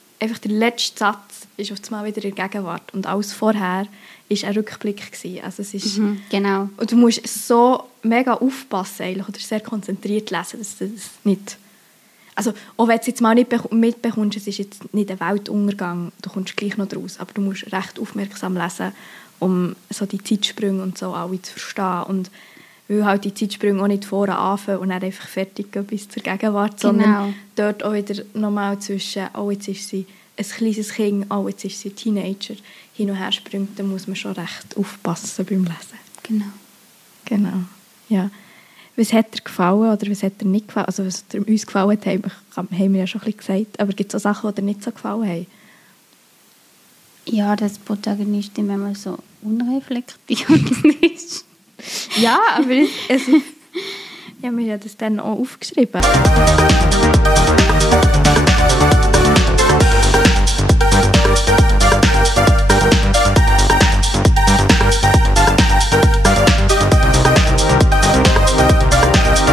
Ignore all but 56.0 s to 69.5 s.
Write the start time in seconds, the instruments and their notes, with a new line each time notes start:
56.03 analog synth pad D#3 C4 G4 A#4, synth arpeggio sound C4, supersaw synth D5 F5, open hi-hat, shaker
56.14 analog synth bass C2, synth arpeggio sound C4, closed hi-hat, shaker
56.25 synth arpeggio sound D#3, analog synth pad D#3 A#3 G4 A#4, supersaw synth D#5 G5, kick, closed hi-hat, shaker
56.36 analog synth bass D#2, synth arpeggio sound A#3, closed hi-hat
56.47 analog synth bass D#2, synth arpeggio sound D#4, open hi-hat, shaker
56.58 analog synth bass D#2, analog synth pad D#3 A#3 G4 A#4, synth arpeggio sound D#3, supersaw synth D#5 G5, cross-stick, closed hi-hat, shaker
56.69 analog synth pad D#3 A#3 G4 A#4, synth arpeggio sound D#4, kick, snare, closed hi-hat, shaker
56.80 analog synth bass D#2, synth arpeggio sound F3, closed hi-hat, shaker
56.92 analog synth pad D#3 A#3 G4 A#4, synth arpeggio sound G3, open hi-hat, shaker
57.03 analog synth bass D#2, synth arpeggio sound A#3, closed hi-hat, shaker
57.14 synth arpeggio sound D3, analog synth pad D#3 A#3 G4 A#4, kick, closed hi-hat, shaker
57.25 supersaw synth D#5 G5, closed hi-hat
57.36 analog synth bass D#1, open hi-hat, shaker
57.47 analog synth bass D#2, analog synth pad D#3 A#3 G4 A#4, synth arpeggio sound D#4, closed hi-hat, shaker
57.58 synth arpeggio sound D#4, supersaw synth G4 D#5, kick, snare, closed hi-hat, shaker
57.69 analog synth bass D#2, cross-stick, closed hi-hat
57.80 analog synth pad D#3 A#3 G4 A#4, synth arpeggio sound D#3, open hi-hat, shaker
57.92 analog synth bass D#2, synth arpeggio sound A#3, supersaw synth D5 F#5, closed hi-hat, shaker
58.03 analog synth pad D3 A3 F#4 A4, synth arpeggio sound D3, kick, closed hi-hat, shaker
58.14 analog synth bass D2, synth arpeggio sound C3, closed hi-hat, shaker
58.25 analog synth bass D2, synth arpeggio sound D3, supersaw synth D5 F#5, snare, open hi-hat, shaker
58.36 analog synth bass D2, analog synth pad D3 A3 F#4 A4, synth arpeggio sound A3, cross-stick, closed hi-hat, shaker
58.47 analog synth pad D3 A3 F#4 A4, supersaw synth D5 F#5, kick, snare, closed hi-hat, shaker
58.58 analog synth bass D2, synth arpeggio sound D3, closed hi-hat, shaker
58.69 synth arpeggio sound C3, analog synth pad D3 A3 F#4 A4, open hi-hat, shaker
58.80 analog synth bass D2, synth arpeggio sound D3, supersaw synth D5 F#5, closed hi-hat, shaker
58.91 synth arpeggio sound A2, analog synth pad D3 A3 F#4 A4, kick, closed hi-hat, shaker
59.03 synth arpeggio sound C3, closed hi-hat, shaker
59.14 analog synth bass D1, synth arpeggio sound D3, supersaw synth F#4 D5, cross-stick, open hi-hat, shaker
59.25 analog synth bass D2, analog synth pad D3 A3 F#4 A4, closed hi-hat, shaker
59.36 synth arpeggio sound F#3, kick, snare, closed hi-hat, shaker
59.47 analog synth bass D1, synth arpeggio sound C3, closed hi-hat
59.58 analog synth pad D3 A3 F#4 A4, synth arpeggio sound D3, supersaw synth A4 C5, open hi-hat, shaker
59.69 analog synth bass D2, synth arpeggio sound D3, cross-stick, closed hi-hat, shaker
59.80 supersaw synth A#4 G5, kick, closed hi-hat, crash, shaker
59.92 analog synth bass G1, closed hi-hat
60.03 analog synth bass G1, open hi-hat, shaker
60.14 analog synth bass G1, supersaw synth A#4 G5, cross-stick, closed hi-hat, shaker
60.25 kick, snare, closed hi-hat, shaker
60.36 analog synth bass G1, closed hi-hat, shaker
60.47 open hi-hat, shaker
60.58 analog synth bass G1, closed hi-hat, shaker
60.69 kick, closed hi-hat, shaker
60.80 supersaw synth A#4 G5, closed hi-hat
60.92 analog synth bass G2, open hi-hat, shaker
61.03 analog synth bass G1, closed hi-hat, shaker
61.14 supersaw synth A#4 D5, kick, snare, closed hi-hat, shaker
61.25 analog synth bass G2, cross-stick, closed hi-hat
61.36 open hi-hat, shaker
61.47 analog synth bass G1, supersaw synth A#4 G5, closed hi-hat, shaker
61.58 kick, closed hi-hat, shaker
61.69 analog synth bass G1, closed hi-hat
61.81 analog synth bass G1, supersaw synth D5 F5, open hi-hat, shaker
61.92 analog synth bass G1, cross-stick, closed hi-hat, shaker
62.03 supersaw synth A#4 G5, kick, snare, closed hi-hat, shaker
62.14 analog synth bass G1, closed hi-hat, shaker
62.25 open hi-hat, shaker
62.36 analog synth bass G1, supersaw synth D5 F5, closed hi-hat, shaker
62.47 kick, closed hi-hat, shaker
62.59 closed hi-hat
62.69 analog synth bass G2, supersaw synth A#4 G5, cross-stick, open hi-hat, shaker
62.81 analog synth bass G1, closed hi-hat, shaker
62.92 kick, snare, closed hi-hat, shaker
63.03 analog synth bass G2, closed hi-hat
63.14 supersaw synth D5 F5, open hi-hat, shaker
63.25 analog synth bass G1, closed hi-hat, shaker
63.36 supersaw synth G5 A#5, kick, closed hi-hat, shaker
63.47 analog synth bass G1, closed hi-hat
63.58 analog synth bass G1, open hi-hat, shaker
63.69 analog synth bass G1, supersaw synth G5 A#5, cross-stick, closed hi-hat, shaker
63.81 kick, snare, closed hi-hat, shaker
63.92 analog synth bass G1, closed hi-hat, shaker
64.03 open hi-hat, shaker
64.14 analog synth bass G1, closed hi-hat, shaker
64.25 kick, closed hi-hat, shaker
64.36 supersaw synth G5 A#5, closed hi-hat
64.47 analog synth bass G2, open hi-hat, shaker
64.58 analog synth bass G1, closed hi-hat, shaker
64.69 supersaw synth A#4 G5, kick, snare, closed hi-hat, shaker
64.81 analog synth bass G2, cross-stick, closed hi-hat
64.92 open hi-hat, shaker
65.03 analog synth bass G1, supersaw synth G5 A#5, closed hi-hat, shaker
65.14 kick, closed hi-hat, shaker
65.25 analog synth bass G1, closed hi-hat
65.36 analog synth bass G1, supersaw synth F5 A5, open hi-hat, shaker
65.47 analog synth bass G1, cross-stick, closed hi-hat, shaker
65.58 supersaw synth G5 A#5, kick, snare, closed hi-hat, shaker
65.69 analog synth bass G1, closed hi-hat, shaker
65.81 open hi-hat, shaker
65.92 analog synth bass G1, supersaw synth A#4 G5, closed hi-hat, shaker
66.03 kick, closed hi-hat, shaker
66.14 closed hi-hat
66.25 analog synth bass G2, supersaw synth D5 F5, cross-stick, open hi-hat, shaker
66.36 analog synth bass G1, closed hi-hat, shaker
66.47 kick, snare, closed hi-hat, shaker
66.58 analog synth bass G2, closed hi-hat
66.69 supersaw synth G4 D#5, open hi-hat, shaker
66.80 analog synth bass G1, closed hi-hat, shaker
66.92 analog synth pad D#3 C4 G4 A#4, supersaw synth D#5 G5, kick, closed hi-hat, shaker
67.03 analog synth bass C2, closed hi-hat
67.14 analog synth bass C2, open hi-hat, shaker
67.25 analog synth bass C2, analog synth pad D#3 C4 G4 A#4, supersaw synth D#5 G5, cross-stick, closed hi-hat, shaker
67.36 analog synth pad D#3 C4 G4 A#4, kick, snare, closed hi-hat, shaker
67.47 analog synth bass C2, closed hi-hat, shaker
67.58 analog synth pad D#3 C4 G4 A#4, open hi-hat, shaker
67.69 analog synth bass C2, closed hi-hat, shaker
67.80 analog synth pad D#3 C4 G4 A#4, kick, closed hi-hat, shaker
67.92 supersaw synth D#5 G5, closed hi-hat
68.03 analog synth bass G1, open hi-hat, shaker
68.14 analog synth bass C2, analog synth pad D#3 C4 G4 A#4, closed hi-hat, shaker
68.25 supersaw synth C5 D#5, kick, snare, closed hi-hat, shaker
68.36 analog synth bass G1, cross-stick, closed hi-hat
68.47 analog synth pad D#3 C4 G4 A#4, open hi-hat, shaker
68.58 analog synth bass C2, supersaw synth D#5 G5, closed hi-hat, shaker
68.69 analog synth pad D#3 C4 G4 A#4, kick, closed hi-hat, shaker
68.80 analog synth bass C2, closed hi-hat
68.91 analog synth bass C2, supersaw synth D5 F5, open hi-hat, shaker
69.03 analog synth bass C2, analog synth pad D#3 C4 G4 A#4, cross-stick, closed hi-hat, shaker
69.14 analog synth pad D#3 C4 G4 A#4, supersaw synth D#5 G5, kick, snare, closed hi-hat, shaker
69.25 analog synth bass C2, closed hi-hat, shaker
69.36 analog synth pad D#3 C4 G4 A#4, open hi-hat, shaker
69.47 analog synth bass C2, supersaw synth D5 F5, closed hi-hat, shaker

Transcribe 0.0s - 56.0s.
einfach der letzte Satz ist auf einmal wieder in der Gegenwart und alles vorher ist ein Rückblick gewesen. Also es ist, mhm, genau. Und du musst so mega aufpassen eigentlich, oder sehr konzentriert lesen, dass das nicht... Also auch wenn du es jetzt mal nicht mitbekommst, es ist jetzt nicht ein Weltuntergang, du kommst gleich noch draus, aber du musst recht aufmerksam lesen, um so die Zeitsprünge und so alle zu verstehen und weil halt die Zeitsprünge auch nicht vorne anfangen und dann einfach fertig gehen bis zur Gegenwart, genau. sondern dort auch wieder nochmal zwischen, oh jetzt ist sie ein kleines Kind, oh jetzt ist sie Teenager, hin und her springt, dann muss man schon recht aufpassen beim Lesen. Genau. Genau, ja. Was hat dir gefallen oder was hat dir nicht gefallen? Also was uns gefallen hat, haben wir ja schon ein bisschen gesagt, aber gibt es auch Sachen, die dir nicht so gefallen haben? Ja, das Protagonistin, wenn man so unreflektiert ist ja, aber ich, also, ich habe mir das dann auch aufgeschrieben.